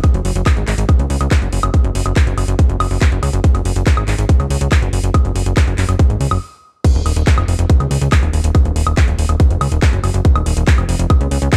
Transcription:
0.04 kick, closed hi-hat, high woodblock
0.14 F#1, closed hi-hat
0.25 F#1, open hi-hat
0.36 F#1, closed hi-hat
0.46 kick, clap, closed hi-hat, high woodblock
0.57 G#1, closed hi-hat
0.67 G#1, clap, open hi-hat
0.78 G#1, closed hi-hat
0.89 kick, closed hi-hat, high woodblock
0.99 C#2, closed hi-hat
1.10 C#2, open hi-hat
1.21 C#2, closed hi-hat, high woodblock
1.31 kick, clap, closed hi-hat
1.42 F#1, closed hi-hat
1.53 F#1, open hi-hat
1.63 F#1, closed hi-hat, high woodblock
1.74 kick, closed hi-hat
1.84 F#1, closed hi-hat
1.95 F#1, open hi-hat
2.06 F#1, closed hi-hat, high woodblock
2.16 kick, clap, closed hi-hat
2.27 F#1, closed hi-hat
2.38 F#1, open hi-hat, high woodblock
2.48 F#1, closed hi-hat
2.59 kick, closed hi-hat
2.70 F#1, closed hi-hat
2.80 F#1, open hi-hat, high woodblock
2.91 F#1, open hi-hat
3.01 kick, clap, closed hi-hat
3.12 F#1, closed hi-hat
3.23 C#2, open hi-hat, high woodblock
3.33 F#1, closed hi-hat
3.44 kick, closed hi-hat
3.55 F#1, closed hi-hat, high woodblock
3.65 F#1, open hi-hat
3.76 F#1, closed hi-hat
3.87 kick, clap, closed hi-hat
3.97 G#1, closed hi-hat, high woodblock
4.08 G#1, clap, open hi-hat
4.18 G#1, closed hi-hat
4.29 kick, closed hi-hat
4.40 C#2, closed hi-hat, high woodblock
4.50 C#2, open hi-hat
4.61 C#2, closed hi-hat
4.72 kick, clap, closed hi-hat, high woodblock
4.82 F#1, closed hi-hat
4.93 F#1, open hi-hat
5.04 F#1, closed hi-hat
5.14 kick, closed hi-hat, high woodblock
5.25 F#1, closed hi-hat
5.36 F#1, open hi-hat
5.46 F#1, closed hi-hat
5.57 kick, clap, closed hi-hat, high woodblock
5.67 F#1, closed hi-hat
5.78 F#1, clap, open hi-hat
5.89 F#1, closed hi-hat, high woodblock
5.99 kick, closed hi-hat
6.10 G#1, closed hi-hat
6.21 C#2, open hi-hat
6.31 F#1, open hi-hat, high woodblock
6.84 kick, closed hi-hat, crash
6.95 D#1, closed hi-hat
7.06 D#1, open hi-hat, high woodblock
7.16 D#1, closed hi-hat
7.27 kick, clap, closed hi-hat
7.38 F1, closed hi-hat, high woodblock
7.48 F1, open hi-hat
7.59 F1, closed hi-hat
7.70 kick, closed hi-hat
7.80 C#2, closed hi-hat, high woodblock
7.91 C#2, open hi-hat
8.01 C#2, closed hi-hat
8.12 kick, clap, closed hi-hat, high woodblock
8.23 D#1, closed hi-hat
8.33 D#1, open hi-hat
8.44 D#1, closed hi-hat
8.55 kick, closed hi-hat, high woodblock
8.65 D#1, closed hi-hat
8.76 D#1, open hi-hat
8.87 D#1, closed hi-hat, high woodblock
8.97 kick, clap, closed hi-hat
9.08 D#1, closed hi-hat
9.19 D#1, open hi-hat
9.29 D#1, closed hi-hat, high woodblock
9.40 kick, closed hi-hat
9.50 F1, closed hi-hat
9.61 C#2, open hi-hat, high woodblock
9.72 D#1, closed hi-hat
9.82 kick, clap, closed hi-hat
9.93 F#1, closed hi-hat
10.04 F#1, open hi-hat, high woodblock
10.14 F#1, closed hi-hat
10.25 kick, closed hi-hat
10.36 D#1, closed hi-hat, high woodblock
10.46 D#1, open hi-hat
10.57 D#1, closed hi-hat
10.67 kick, clap, closed hi-hat
10.78 F1, closed hi-hat, high woodblock
10.89 F1, open hi-hat
10.99 F1, closed hi-hat
11.10 kick, closed hi-hat, high woodblock
11.21 C#2, closed hi-hat
11.31 C#2, open hi-hat
11.42 C#2, closed hi-hat
11.53 kick, clap, closed hi-hat, high woodblock

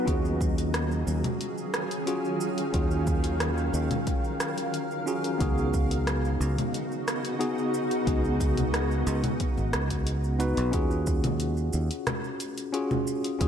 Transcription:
Already playing: F#3
0.05 D#2 D#3 C#4 F4 F#4 G#4 F5, kick, closed hi-hat, shaker
0.25 shaker
0.41 kick, shaker
0.58 closed hi-hat, shaker
0.74 cross-stick, closed hi-hat, shaker
0.91 shaker
1.07 D#2, shaker
1.24 closed hi-hat, low conga, shaker
1.41 closed hi-hat, shaker
1.58 shaker
1.74 cross-stick, closed hi-hat, shaker
1.91 closed hi-hat, shaker
2.06 C#4 F4 F#4 G#4, closed hi-hat, shaker
2.25 shaker
2.41 shaker
2.58 closed hi-hat, shaker
2.72 D#2 C#4 F4 F#4 G#4 A#4, kick, closed hi-hat, shaker
2.91 shaker
3.07 kick, shaker
3.24 closed hi-hat, shaker
3.40 cross-stick, closed hi-hat, shaker
3.58 shaker
3.74 D#2, shaker
3.91 closed hi-hat, low conga, shaker
4.07 kick, closed hi-hat, shaker
4.24 shaker
4.40 cross-stick, closed hi-hat, shaker
4.58 closed hi-hat, shaker
4.74 closed hi-hat, shaker
4.91 shaker
5.06 C#4 F4 F#4 G#4, shaker
5.24 closed hi-hat, shaker
5.38 C#2 C#3 B3 D#4 F#4 G#4, kick, closed hi-hat, shaker
5.58 shaker
5.74 kick, shaker
5.91 closed hi-hat, shaker
6.07 cross-stick, closed hi-hat, shaker
6.25 shaker
6.40 C#2, shaker
6.58 closed hi-hat, low conga, shaker
6.74 closed hi-hat, shaker
6.92 shaker
7.08 cross-stick, closed hi-hat, shaker
7.25 closed hi-hat, shaker
7.39 B3 D#4 F#4 G#4, closed hi-hat, shaker
7.58 shaker
7.74 shaker
7.91 closed hi-hat, shaker
8.05 C#2 B3 D#4 F#4 G#4, kick, closed hi-hat, shaker
8.25 shaker
8.40 kick, closed hi-hat, shaker
8.57 closed hi-hat, low conga, shaker
8.74 cross-stick, closed hi-hat, shaker
8.91 shaker
9.07 C#2, closed hi-hat, shaker
9.24 closed hi-hat, low conga, shaker
9.40 kick, closed hi-hat, shaker
9.57 G#1, shaker
9.73 C#2, cross-stick, closed hi-hat, shaker
9.90 kick, closed hi-hat, shaker
10.07 closed hi-hat, shaker
10.24 shaker
10.39 B3 D#4 F#4 B4, closed hi-hat, shaker
10.57 B1, closed hi-hat, shaker
10.72 D#2 C#4 F4 F#4 G#4, kick, closed hi-hat, shaker
10.91 shaker
11.07 kick, shaker
11.24 closed hi-hat, low conga, shaker
11.40 closed hi-hat, shaker
11.57 shaker
11.73 D#2, shaker
11.91 closed hi-hat, shaker
12.07 cross-stick, closed hi-hat, low conga, shaker
12.24 shaker
12.40 closed hi-hat, shaker
12.58 closed hi-hat, shaker
12.72 C#4 F4 F#4 G#4, closed hi-hat, shaker
12.91 low conga, shaker
13.07 shaker
13.24 closed hi-hat, shaker
13.39 D#2 C#4 F4 F#4 G#4, kick, closed hi-hat, shaker

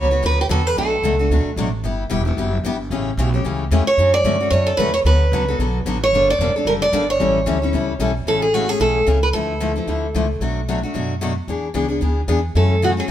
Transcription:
Already playing: C#2 C#5
0.11 B3 F#4 B4
0.22 D2 D3 F#3 B3 F#4 B4
0.41 G4
0.49 E2 D3 F#3 B3 F#4 A4 B4
0.67 B4
0.77 B1 B2 F#3 A3 D4 F#4 A4
1.03 C#2 B2 F#3 A3 D4 F#4
1.19 A3 D4 F#4
1.30 D2 B2 F#3 A3 D4 F#4
1.45 muted upright bass stroke
1.56 A1 B2 F#3 A3 D4 F#4
1.83 G1 G3 B3 E4 G4
2.10 E1 G3 B3 E4 G4
2.25 B3 E4 G4
2.37 F#1 G3 B3 E4 G4
2.64 G1 G3 B3 E4 G4
2.91 A1 C#3 E3 A3 C#4 G4
3.17 B1 C#3 E3 A3 C#4 G4
3.34 A3 C#4 G4
3.44 C#2 C#3 E3 A3 C#4 G4
3.71 E2 C#3 E3 A3 C#4 G4
3.86 C#5, muted upright bass stroke
3.97 F#2 D3 F#3 A3 C#4 F#4
4.14 D5
4.24 G2 D3 F#3 A3 C#4 F#4
4.41 A3 C#4 F#4
4.50 F#2 D3 F#3 A3 C#4 F#4 C#5
4.67 A4
4.77 E2 D3 F#3 A3 C#4 F#4 B4
4.94 C#5
5.05 D2 D3 F#3 B3 F#4 A4 B4
5.32 C#2 D3 F#3 B3 F#4 A4
5.48 B3 F#4 A4
5.59 B1 D3 F#3 B3 F#4 A4
5.86 A1 D3 F#3 B3 F#4 A4
6.04 C#5
6.13 G1 D3 G3 A#3 D4 A4
6.30 D5
6.39 E1 D3 G3 A#3 D4 A4
6.56 A#3 D4 A4
6.65 F#1 D3 G3 A#3 D4 A4 A#4
6.82 D5
6.92 G1 D3 G3 A#3 D4 A4
7.10 C#5
7.20 A1 E3 G3 C#4 E4 A4
7.46 D2 E3 G3 C#4 E4 A4
7.62 C#4 E4 A4
7.73 C#2 E3 G3 C#4 E4 A4
7.99 B1 E3 G3 C#4 E4 A4
8.26 A1 C#3 E3 A3 C#4 G#4 A4
8.42 G#4
8.54 C#3 E3 A3 C#4 F#4 G#4
8.68 A3 C#4 G#4
8.80 B1 C#3 E3 A3 C#4 G#4 A4
9.07 C#2 C#3 E3 A3 C#4 G#4
9.23 B4
9.33 D2 D3 F3 A3 E4 A4
9.60 D3 F3 A3 E4
9.76 F3 A3 E4
9.87 D2 D3 F3 A3 E4
10.14 C#2 D3 F3 A3 E4
10.40 B1 B2 F#3 A3 D4 F#4
10.68 B2 F#3 A3 D4 F#4
10.83 A3 D4 F#4
10.94 F#2 B2 F#3 A3 D4 F#4
11.21 B2 F#3 A3 D4 F#4
11.48 E2 E3 B3 D4 G#4
11.74 C#2 E3 B3 D4 G#4
11.89 B3 D4 G#4
12.01 D2 E3 B3 D4 G#4
12.28 E2 E3 B3 D4 G#4
12.55 F#2 C#3 E3 A3 C#4 F#4 A4
12.82 C#3 E3 A3 C#4 F#4
12.97 A3 C#4 F#4 G#4
13.08 C#3

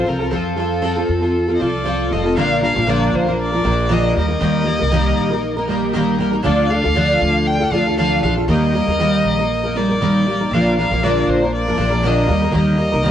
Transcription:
0.04 C2 F3 C4 F4 A4
0.08 A#4
0.19 C4 F4 A4
0.30 F2 F3 C4 F4 A4
0.35 A4
0.56 F3 C4 F4 A4
0.82 F3 C4 F4 A4
0.97 C4 F4 A4
1.09 F2
1.21 C4 F4 A4
1.48 C4 F4 A4
1.55 D#5
1.59 C2 F3 C4 F4 A4 D5
1.84 F3 C4 F4 A4
2.11 F1 F3 C4 F4 A4 D#5
2.24 C4 F4 A4
2.36 A#1 A#2 D3 F3 A#3 D4 A#4 F5
2.61 F3 A#3 D4 A#4 F5
2.75 A#1 F3 A#3 D4 A#4
2.86 A#2 D3 F3 A#3 D4 A#4 D5
3.14 A#1 C5
3.26 F3 A#3 D4 A#4
3.42 D5
3.52 F3 A#3 D4 A#4
3.63 A#1 F3 A#3 D4 A#4
3.89 A#2 D3 F3 A#3 D4 A#4 D#5
4.15 D#2 G3 A#3 D#4 A#4 D#5
4.28 A#3 D#4 A#4
4.40 D#2 D#3 G3 A#3 D#4 A#4
4.65 G3 A#3 D#4 A#4
4.79 C2 A#3 D#4 A#4
4.91 D#3 G3 A#3 D#4 A#4
5.18 A#1
5.30 A#3 D#4 A#4
5.57 A#3 D#4 A#4
5.67 G3 A#3 D#4 A#4
5.93 D#3 G3 A#3 D#4 A#4
6.18 G3 A#3 D#4 A#4
6.32 A#3 D#4 A#4
6.43 D2 D3 F3 D4 F4 A4 D5
6.68 F3 D4 F4 A4 F5
6.84 D2 D4 F4 A4
6.95 D3 F3 D4 F4 A4
7.21 D2
7.47 G5
7.60 D4 F4 A4
7.71 D2 F3 D4 F4 A4 F5
7.87 D4 F4 A4
7.97 D3 F3 D4 F4 A4 F5
8.22 A#1 F3 D4 F4 A4 F5
8.37 D4 F4 A4
8.48 D#2 D#3 G3 A#3 D#4 A#4 D#5
8.74 G3 A#3 D#4 A#4
8.87 D#2 A#3 D#4 A#4
8.99 D#3 G3 A#3 D#4 A#4
9.24 A#1
9.39 A#3 D#4 A#4
9.64 A#3 D#4 A#4
9.75 G3 A#3 D#4 A#4 D5
9.89 A#3 D#4 A#4
10.01 D#3 G3 A#3 D#4 A#4
10.26 G3 A#3 D#4 A#4
10.41 A#3 D#4 A#4
10.51 A#1 A#2 D3 F3 A#3 D4 A#4 F5
10.78 F3 A#3 D4 A#4 F5
10.91 A#1 F3 A#3 D4 A#4
11.03 A#2 D3 F3 A#3 D4 A#4 D5
11.28 A#1 C5
11.41 F3 A#3 D4 A#4
11.55 D5
11.66 F3 A#3 D4 A#4
11.77 A#1 F3 A#3 D4 A#4
11.90 F3 A#3 D4 A#4
12.02 A#2 D3 F3 A#3 D4 A#4
12.07 D#5
12.27 D#2 G3 A#3 D#4 A#4
12.42 A#3 D#4 A#4
12.51 D#2 D#3 G3 A#3 D#4 A#4
12.57 D#5
12.77 G3 A#3 D#4 A#4
12.92 C2 A#3 D#4 A#4
13.03 D#3 G3 A#3 D#4 A#4

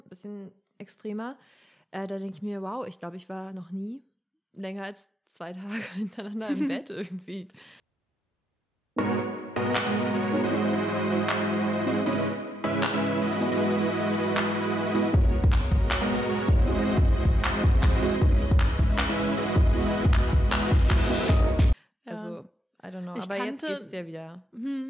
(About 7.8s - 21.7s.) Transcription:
8.96 G#3 B3 D#4 F#4 A#4 C#5
9.00 C#5
9.56 G#3 B3 F#4 A#4 D#5
9.75 clap
9.86 G#3 B3 F#4 A#4 D#5
10.14 G#3 B3 F#4 A#4 C#5
10.32 B3 D#4 F#4 A#4 C#5
10.44 G#3 E4 F#4 C5 D#5
10.50 C4 E4 F#4 G#4 D#5
11.10 G#3 E4 F#4 C5 D#5
11.29 clap
11.86 G#3 C4 E4 F#4 G#4 C5 D#5
12.04 G#3 B3 C#4 D#4 E4 G#4 B4 C#5 D#5
12.64 G#3 C#4 E4 B4 E5
12.83 clap
12.94 G#3 C#4 E4 B4 E5
13.22 G#3 E4 F#4 B4 D#5
13.40 B3 E4 F#4 G#4 D#5
13.52 G#3 E4 F#4 B4 D#5
13.58 B3 E4 F#4 G#4 D#5
14.18 G#3 E4 F#4 B4 D#5
14.37 clap
14.94 G#3 B3 E4 F#4 G#4 B4 D#5
15.12 G#3 B3 D#4 F#4 G#4 A#4 C#5, kick
15.16 C#5
15.44 kick
15.52 clap
15.72 G#3 B3 F#4 A#4 D#5, kick
15.91 clap
16.01 G#3 B3 F#4 A#4 D#5
16.29 G#3 B3 F#4 A#4 C#5
16.47 B3 D#4 F#4 A#4 C#5, kick
16.59 G#3 E4 F#4 C5 D#5
16.66 E3 C4 E4 F#4 G#4 D#5
16.97 kick
17.25 G#3 E4 F#4 C5 D#5, kick
17.44 clap
17.64 kick
17.83 kick, clap
18.01 G#3 C4 E4 F#4 G#4 C5 D#5
18.20 G#3 B3 C#4 D#4 E4 G#4 B4 C#5 D#5, kick
18.51 kick
18.60 clap
18.79 G#3 C#4 E4 B4 E5, kick
18.98 clap
19.09 G#3 C#4 E4 B4 E5
19.37 G#3 E4 F#4 B4 D#5
19.55 B3 E4 F#4 G#4 D#5, kick
19.67 G#3 E4 F#4 B4 D#5
19.73 B3 E4 F#4 G#4 D#5
20.05 kick
20.14 clap
20.33 G#3 E4 B4 D#5, kick
20.52 clap, reverse cymbal
20.71 kick
20.91 kick, clap
21.09 G#3 B3 E4 F#4 G#4 B4 D#5 E5
21.27 G#1 C#3 G#3 B3 D#4 F#4 A#4 C#5 D#5, kick, snare, riser
21.59 kick, snare

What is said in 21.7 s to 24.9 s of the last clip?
Ja. Also, I don't know. Ich aber jetzt kannte- geht's dir wieder Hm.